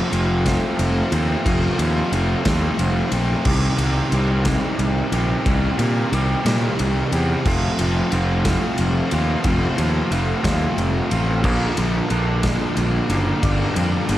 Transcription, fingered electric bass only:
0.12 0.56 F1 medium
0.79 1.01 F1 medium
1.12 1.34 D#2 medium
1.46 1.68 F1 loud
1.79 2.01 D#2 medium
2.12 2.34 F1 medium
2.46 2.67 D#2 loud
2.79 3.01 F1 medium
3.12 3.34 A#1 loud
3.45 3.67 C2 loud
3.78 4.00 C2 medium
4.12 4.56 C2 medium
4.79 5.01 C2 medium
5.12 5.34 A#1 loud
5.46 5.68 C2 medium
5.79 6.01 A#2 medium
6.12 6.34 C2 medium
6.45 6.67 A#2 loud
6.80 7.01 C2 medium
7.12 7.34 E2 medium
7.45 7.67 F1 medium
7.79 8.01 F1 medium
8.12 8.56 F1 loud
8.79 9.00 F1 medium
9.12 9.34 D#2 loud
9.45 9.66 F1 loud
9.78 10.00 D#2 medium
10.11 10.33 F1 medium
10.44 10.66 D#2 loud
10.77 10.99 F1 medium
11.12 11.44 A1 loud
11.44 11.66 A#1 loud
11.78 11.99 A#1 medium
12.11 12.54 A#1 medium
12.77 12.98 A#1 medium
13.09 13.31 F#1 loud
13.43 13.65 G1 medium
13.76 13.98 F2 medium
14.09 14.18 G1 loud

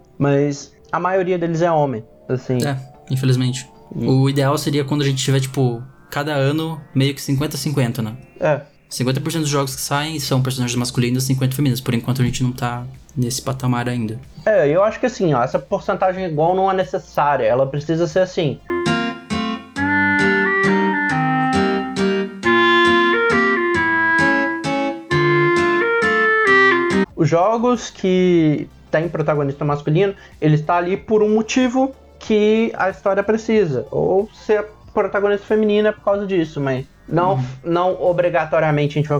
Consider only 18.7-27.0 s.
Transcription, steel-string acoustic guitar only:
18.86 19.08 A#3 medium
18.86 19.08 C4 medium
18.86 19.09 F4 medium
19.30 19.52 A3 medium
19.30 19.53 C4 soft
19.30 19.53 F4 soft
19.76 20.10 G2 medium
20.19 20.42 G3 medium
20.19 20.42 A#3 soft
20.19 20.43 D4 medium
20.63 20.86 G3 soft
20.63 20.86 A#3 soft
20.63 20.87 D4 medium
21.09 21.43 D#3 medium
21.53 21.75 G3 medium
21.53 21.76 A#3 soft
21.53 21.76 D#4 medium
21.96 22.19 G3 medium
21.96 22.20 A#3 medium
21.96 22.20 D#4 medium
22.43 22.77 A#2 medium
22.85 23.08 A#3 medium
22.85 23.08 C4 medium
22.85 23.09 F4 medium
23.30 23.52 A#3 soft
23.30 23.53 C4 medium
23.30 23.53 F4 medium
23.74 24.09 A2 medium
24.18 24.42 A3 medium
24.18 24.42 C#4 medium
24.18 24.42 E4 soft
24.64 24.87 A3 medium
24.64 24.87 C#4 medium
24.64 24.87 E4 medium
25.11 25.45 D3 medium
25.56 25.78 A3 medium
25.56 25.78 D4 soft
25.56 25.79 F4 medium
26.02 26.23 A3 soft
26.02 26.23 D4 soft
26.02 26.24 F4 medium
26.47 26.80 C3 medium
26.90 27.05 G3 medium
26.90 27.05 C4 medium
26.90 27.05 D#4 medium

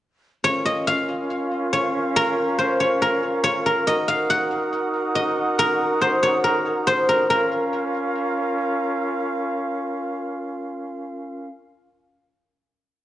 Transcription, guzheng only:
0.44 1.72 C#5 loud
0.66 2.44 D#5 medium
0.87 2.54 F5 medium
1.73 2.64 C#5 medium
2.16 3.01 A#4 loud
2.58 2.86 C5 medium
2.80 3.43 C#5 medium
3.02 3.65 A#4 medium
3.43 5.35 C#5 medium
3.66 5.58 A#4 medium
3.87 5.15 D#5 medium
4.08 4.36 F5 medium
4.30 5.90 F#5 medium
5.15 6.94 D#5 medium
5.59 6.43 A#4 loud
6.01 6.29 C5 medium
6.23 6.93 C#5 medium
6.44 7.08 A#4 medium
6.87 8.85 C5 medium
7.09 7.29 A#4 medium
7.30 9.42 A#4 medium

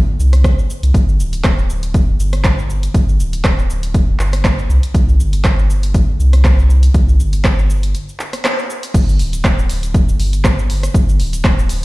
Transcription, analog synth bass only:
0.00 0.14 G1 medium
0.19 0.44 C2 medium
0.44 0.54 C2 medium
0.83 0.91 C2 medium
0.94 1.21 G1 loud
1.19 2.14 D1 loud
2.19 2.89 G1 medium
2.94 3.21 G1 medium
3.19 4.14 D1 loud
4.19 4.64 G1 medium
4.69 4.79 C2 loud
4.94 5.21 C2 loud
5.19 6.14 G1 loud
6.20 6.89 C2 medium
6.94 7.21 C2 loud
7.19 7.94 G1 medium
8.94 9.21 G1 loud
9.19 10.14 D1 loud
10.20 10.89 G1 medium
10.94 11.21 G1 loud
11.19 11.84 D1 loud

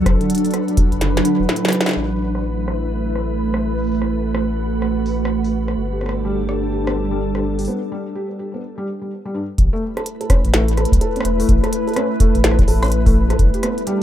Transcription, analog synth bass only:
0.06 0.17 F#1 loud
0.92 1.21 F#1 loud
1.40 1.46 E1 medium
1.97 5.76 A1 medium
5.77 7.68 G1 medium
9.58 9.69 A1 medium
10.45 10.86 A1 loud
10.92 10.99 B1 medium
11.25 11.44 E1 loud
11.49 11.60 A1 loud
12.35 12.64 A1 loud
12.68 13.35 A1 medium
13.39 13.50 G1 loud

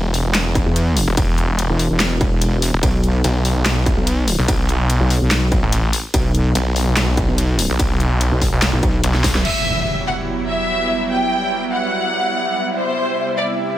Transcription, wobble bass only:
0.66 1.06 E2 loud
1.70 1.89 E1 loud
1.90 2.71 E1 loud
2.83 3.23 B1 medium
3.97 4.37 B1 loud
5.01 5.20 B1 loud
5.21 5.61 B1 loud
6.14 6.54 B1 medium
7.28 7.68 B1 loud
8.32 8.51 B1 loud
8.73 8.81 B1 loud
8.83 9.02 B1 loud
9.35 9.43 B1 medium

